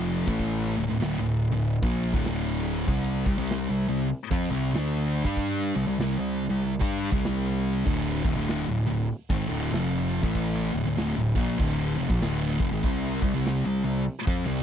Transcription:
Already playing: F1 F2 C3 F3
0.27 A1 A2 E3 A3, kick
0.39 kick, open hi-hat
0.77 D1 D2 A2
0.89 D1 D2 A2
1.01 D1 D2 A2, snare, open hi-hat
1.20 D1 D2 A2
1.50 D1 D2 A2
1.64 open hi-hat
1.82 A#1 A#2 F3 A#3, kick
2.14 D1 D2 A2 D3, kick
2.25 snare, open hi-hat
2.87 C2 C3 G3 C4, kick, open hi-hat
3.26 C2 C3 G3, kick
3.38 C2 C3 G3 C4
3.50 snare, open hi-hat
3.70 C2 C3 G3
3.89 C2 C3 G3
4.12 open hi-hat
4.31 F2 F3 C4, kick
4.50 C2 C3 G3 C4
4.74 D2 D3 A3 D4, snare, open hi-hat
5.25 G2 G3 D4 G4, kick
5.37 kick, open hi-hat
5.75 C2 C3 G3
5.87 C2 C3 G3
5.99 C2 C3 G3, snare, open hi-hat
6.18 C2 C3 G3
6.49 C2 C3 G3
6.62 open hi-hat
6.80 G2 G3 D4 G4, kick
7.11 C2 C3 G3 C4, kick
7.24 snare, open hi-hat
7.86 D1 D2 A2 D3, kick, open hi-hat
8.24 D#1 D#2 A#2, kick
8.36 D1 D2 A2 D3
8.48 snare, open hi-hat
8.67 D1 D2 A2
8.87 D1 D2 A2
9.11 open hi-hat
9.30 G#1 G#2 D#3, kick
9.48 D1 D2 A2 D3
9.72 F1 F2 C3 F3, snare, open hi-hat
10.23 A1 A2 E3 A3, kick
10.35 kick, open hi-hat
10.73 D1 D2 A2
10.85 D1 D2 A2
10.97 D1 D2 A2, snare, open hi-hat
11.16 D1 D2 A2
11.35 A#1 A#2 F3 A#3, kick
11.58 D1 D2 A2 D3, kick, open hi-hat
11.97 F1 F2 C3
12.09 A#1 A#2 F3, kick
12.21 D1 D2 A2 D3, snare, open hi-hat
12.59 F1 F2 C3, kick
12.71 G#1 G#2 D#3
12.83 C2 C3 G3 C4, kick, open hi-hat
13.22 C2 C3 G3, kick
13.34 C2 C3 G3 C4
13.45 snare, open hi-hat
13.65 C2 C3 G3
13.84 C2 C3 G3
14.08 open hi-hat
14.27 F2 F3 C4, kick
14.46 C2 C3 G3 C4

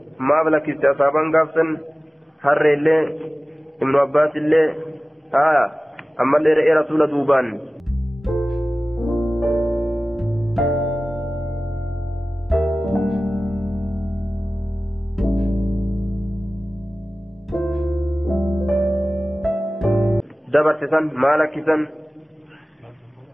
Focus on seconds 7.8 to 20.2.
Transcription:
Already playing: A3 C4 D#4 G4
7.86 C2
8.24 A#1 A4 C5
8.28 F4
8.97 A#3
9.02 C4 D4
9.08 F4
9.42 F4 A4 D5
10.19 A1
10.56 F1 C4 D4 A4 D5 F5
12.50 D#2 G4 A#4 E5
12.84 E1 G3 A#3
12.92 D4 F#5
15.18 A1 G3 A3 C#4
15.23 E4
17.48 D2 F4
17.53 E4 C5
18.25 F3 G3 C4
18.30 E5
18.61 C5
18.68 D5
19.43 E5, muted upright bass stroke
19.81 A1 G3 A3 D4 F4 G4 D5

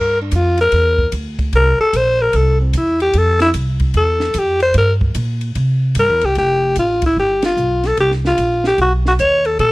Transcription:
Already playing: G2 A#4
0.21 D4
0.31 F2 F4, kick, hi-hat pedal, ride
0.57 A#4, ride
0.72 E2, kick, ride
0.98 kick
1.12 D2, kick, hi-hat pedal, ride
1.39 kick, ride
1.53 C2 A#4, kick, ride
1.79 A4, muted upright bass stroke
1.93 A#1 C5, kick, hi-hat pedal, ride
2.22 A#4
2.33 C2 A4, kick, ride
2.61 C4
2.73 E2 E4, kick, hi-hat pedal, ride
3.00 G4, ride
3.13 F2, kick, ride
3.18 A4
3.40 E4, snare, ride
3.54 C2, kick, hi-hat pedal, ride
3.80 kick, ride
3.94 E2 A4, kick, ride
4.20 snare
4.34 F2, kick, hi-hat pedal, ride
4.39 G4
4.60 C5, ride
4.74 G2 A#4, kick, ride
5.01 kick
5.15 A#2, kick, hi-hat pedal, ride
5.41 ride
5.55 C3, kick, ride
5.95 G2, kick, hi-hat pedal, ride
5.99 A#4
6.09 E2
6.21 C2, ride
6.25 G4
6.35 F1 G4, kick, ride
6.76 A1 F4, kick, hi-hat pedal, ride
7.02 kick, ride
7.06 E4
7.17 G1 G4, kick
7.42 F4, snare, ride
7.57 B1, hi-hat pedal
7.83 A4, snare, ride
7.97 C2 G4, kick, ride
8.11 snare
8.25 F4, snare
8.38 A#1, kick, hi-hat pedal, ride
8.64 G4, snare
8.78 B1 F#4, kick, ride
9.05 F#4, snare
9.19 D#2 C#5, kick, hi-hat pedal, ride
9.45 A4, ride
9.59 A#2 A4, kick, ride

